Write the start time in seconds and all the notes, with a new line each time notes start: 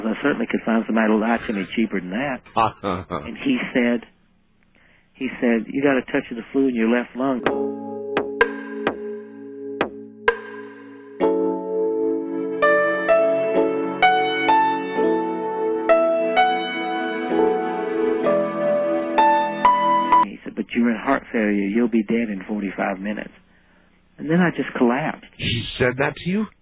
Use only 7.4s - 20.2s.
7.43 A2 A3, kick
7.47 C#4 G#4
8.17 kick
8.41 cross-stick
8.87 kick
9.81 kick
10.28 cross-stick
11.20 C#3 F#3 C#4 E4 A4
12.62 D5
13.09 F#4 E5
13.54 F#3 C#4 E4 A4
14.02 F#5
14.48 A5
14.95 F#2 F#3 A3 B3 D4 E4 A4
15.04 E4
15.89 E5
16.37 F#5
17.29 F#3 B3 E4 G#4
17.39 A4
18.23 E3 G#3 D4 E4 D5
19.18 A5
19.65 B5
20.12 B5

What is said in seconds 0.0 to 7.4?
I certainly could find somebody to lie to me cheaper than that. And he said, he said, you got a touch of the flu in your left lung.